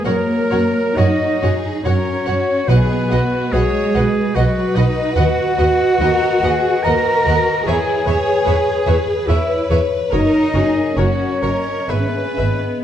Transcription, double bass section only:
\new Staff \with { instrumentName = "Double bass section" } { \clef bass \time 3/4 \key b \major \tempo 4 = 71 fis,8 fis,8 fis,8 fis,8 fis,8 fis,8 | b,,8 b,,8 b,,8 b,,8 b,,8 b,,8 | dis,8 dis,8 dis,8 dis,8 dis,8 dis,8 | e,8 e,8 e,8 e,8 e,8 e,8 |
fis,,8 fis,,8 fis,,8 fis,,8 gis,,8 gis,,8 | }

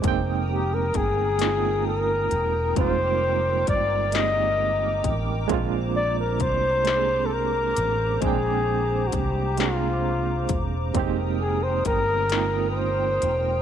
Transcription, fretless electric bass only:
\new Staff \with { instrumentName = "Fretless electric bass" } { \clef bass \time 6/8 \key f \dorian \tempo 4. = 44 f,,4 g,,4. e,,8 | f,,4 g,,4. a,,8 | bes,,4 c,4. a,,8 | bes,,4 c,4. e,,8 |
f,,4 g,,4. e,,8 | }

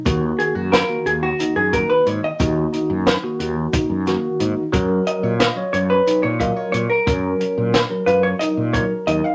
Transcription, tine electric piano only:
\new Staff \with { instrumentName = "Tine electric piano" } { \time 7/8 \key dis \minor \tempo 4 = 90 <dis ais fis'>4 r16 <dis ais fis'>4 r16 <dis ais dis'>8. r16 | <dis ais fis'>4 r16 <dis ais fis'>4 r16 <dis ais fis'>8. r16 | <fis cis' ais'>4 r16 <fis cis' cis''>4 r16 <fis cis' ais'>8. r16 | <fis cis' ais'>4 r16 <fis cis' ais'>4 r16 <fis cis' ais'>8. r16 | }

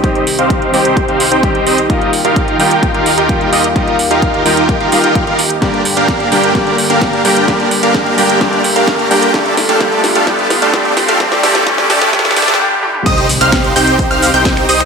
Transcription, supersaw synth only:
\new Staff \with { instrumentName = "Supersaw synth" } { \time 4/4 \key g \minor \tempo 4 = 129 <c' ees' g' c'' ees''>8 r16 <c' ees' g' c'' f''>8. <c' ees' g' c'' g''>8. <c' ees' g' c'' f''>8 <c' ees' g' c'' g''>8. <c' ees' g' c'' ees''>16 r16 | <ees' f' g' bes' ees''>8 r16 <ees' f' g' bes' f''>8. <ees' f' g' bes' g''>8. <ees' f' g' bes' f''>8 <ees' f' g' bes' g''>8. <ees' f' g' bes' ees''>16 r16 | <ees' f' g' bes' ees''>8 r16 <ees' f' g' bes' f''>8. <ees' f' g' bes' g''>8. <ees' f' g' bes' f''>16 <ees' f' g' bes' f''>16 <ees' f' g' bes' g''>8 <ees' f' g' bes' f''>16 r8 | <bes d' g' bes' d''>8 r16 <bes d' g' bes' f''>8. <bes d' g' bes' g''>8 <bes d' g' bes' d''>8 r16 <bes d' g' bes' f''>8. <bes d' g' bes' g''>8 |
<bes d' g' bes' d''>8 r16 <bes d' g' bes' f''>8. <bes d' g' bes' g''>8 <bes d' g' bes' d''>8 r16 <bes d' g' bes' f''>8. <bes d' g' bes' g''>8 | <a d' g' a' d''>8 r16 <a d' g' a' f''>16 <a d' g' a' d''>8 r16 <a d' g' a' f''>16 <a d' g' d''>8 r16 <a d' g' a' f''>16 <a d' g' a' d''>8 r16 <a d' g' a' f''>16 | <a d' g' a' d''>8 <a d' g' a' d''>8 <a d' g' a' d''>8 <a d' g' a' d''>8 <a d' d''>8 <a d' g' a' d''>8 r4 | <c' ees' g' c'' ees''>8 r16 <c' ees' g' c'' f''>8. <c' ees' g' c'' g''>8. <c' ees' g' c'' f''>8 <c' ees' g' c'' g''>8. <c' ees' g' c'' ees''>16 r16 | }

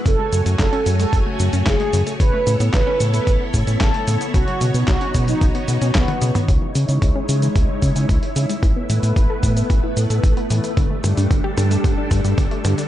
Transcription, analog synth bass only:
\new Staff \with { instrumentName = "Analog synth bass" } { \clef bass \time 4/4 \key a \lydian \tempo 4 = 112 fis,,16 r16 fis,16 fis,16 fis,,16 r16 fis,16 r16 fis,,16 r16 fis,16 fis,16 fis,,16 r16 fis,16 r16 | a,,16 r16 a,16 a,16 a,,16 r16 a,16 r16 a,,16 r16 a,16 a,16 a,,16 r16 a,16 r16 | b,,16 r16 b,16 b,16 b,,16 r16 b,16 r16 b,,16 r16 b,16 b,16 b,,16 r16 b,16 r16 | cis,16 r16 cis16 cis16 cis,16 r16 cis16 r16 cis,16 r16 cis16 cis16 cis,16 r16 cis16 r16 |
a,,16 r16 a,16 a,16 a,,16 r16 a,16 r16 a,,16 r16 a,16 a,16 a,,16 r16 a,16 r16 | g,,16 r16 g,16 g,16 g,,16 r16 g,16 r16 g,,16 r16 g,16 g,16 g,,16 r16 g,16 r16 | }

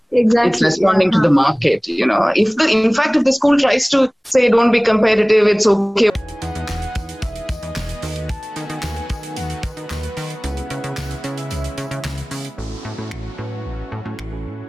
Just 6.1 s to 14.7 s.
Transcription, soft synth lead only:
\new Staff \with { instrumentName = "Soft synth lead" } { \time 4/4 \key a \lydian \tempo 4 = 112 gis''8 fis''4. e''8 dis''4. | a''8 gis''4. fis''8 b'4. | fis''4.~ fis''16 e''4. r8. | r1 | }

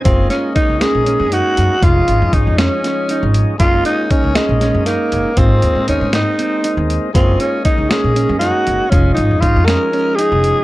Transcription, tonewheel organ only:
\new Staff \with { instrumentName = "Tonewheel organ" } { \time 7/8 \key ges \lydian \tempo 4 = 118 <aes bes des' ees'>2.~ <aes bes des' ees'>8 | <f aes des' ees'>2.~ <f aes des' ees'>8 | <aes bes des' ees'>2.~ <aes bes des' ees'>8 | <aes bes c' ees'>2.~ <aes bes c' ees'>8 |
<aes bes des' ees'>2.~ <aes bes des' ees'>8 | <f aes des' ees'>2.~ <f aes des' ees'>8 | }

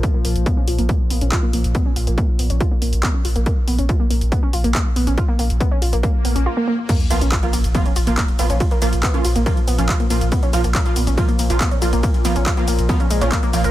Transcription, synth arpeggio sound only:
\new Staff \with { instrumentName = "Synth arpeggio sound" } { \time 4/4 \key bes \phrygian \tempo 4 = 140 f'16 bes16 bes16 r16 ces'16 des'16 f'16 bes16 bes16 r16 ces'16 des'16 f'16 bes16 bes16 r16 | ces'16 des'16 f'16 bes16 bes16 r16 ces'16 des'16 f'16 bes16 bes16 r16 ces'16 des'16 f'16 bes16 | bes16 r16 ces'16 des'16 f'16 bes16 bes16 r16 ces'16 des'16 f'16 bes16 r8 ces'16 des'16 | f'16 bes16 bes16 r16 ces'16 des'16 f'16 bes16 bes16 r16 ces'16 des'16 f'16 bes16 bes16 r16 |
bes16 r16 ces'16 des'16 f'16 bes16 bes16 r16 ces'16 des'16 f'16 bes16 bes16 r16 ces'16 des'16 | f'16 bes16 bes16 r16 ces'16 des'16 f'16 bes16 bes16 r16 ces'16 des'16 f'16 bes16 bes16 r16 | ces'16 des'16 f'16 bes16 bes16 r16 ces'16 des'16 f'16 bes16 bes16 r16 ces'16 des'16 f'16 bes16 | bes16 r16 ces'16 des'16 f'16 bes16 bes16 r16 ces'16 des'16 aes16 des'16 bes16 bes16 bes16 bes'16 | }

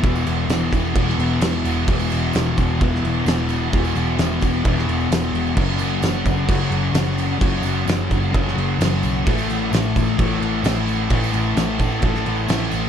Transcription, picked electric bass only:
\new Staff \with { instrumentName = "Picked electric bass" } { \clef bass \time 4/4 \key fis \dorian \tempo 4 = 130 e,,8 e,,8 e,,8 e,,8 e,,8 e,,8 e,,8 e,,8 | e,,4 e,,8 e,,8 e,,8 e,,8 e,,4 | e,,8 e,,8 e,,8 e,,8 e,,8 e,,8 e,,8 e,,8 | fis,,4 fis,,8 fis,,8 fis,,8 fis,,8 fis,,4 |
fis,,8 fis,,8 fis,,8 fis,,8 fis,,8 fis,,8 fis,,8 b,,8 | a,,4 a,,8 a,,8 a,,8 a,,8 a,,4 | a,,8 a,,8 a,,8 a,,8 a,,8 a,,8 a,,8 a,,8 | }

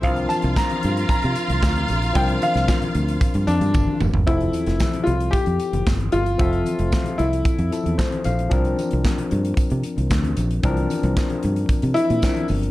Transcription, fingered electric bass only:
\new Staff \with { instrumentName = "Fingered electric bass" } { \clef bass \time 4/4 \key f \major \tempo 4 = 113 c,8 r16 c,16 r8 g,8 r16 c16 r16 c,16 d,8 bes,,8 | c,8 r16 c,16 r8 d,8 r16 g,16 f,16 g,16 g,,16 r16 f,,16 g,,16 | f,,8 r16 f,,16 r8 c,8 r16 f,16 r16 f,,16 g,,8 g,,8 | f,,8 r16 f,,16 r8 c,8 r16 f,16 r16 e,16 r8 bes,,8 |
c,8 r16 c,16 r8 g,8 r16 c16 r16 c,16 d,8 bes,,8 | c,8 r16 c,16 r8 g,8 r16 c16 r16 bes,16 r8 g,,8 | }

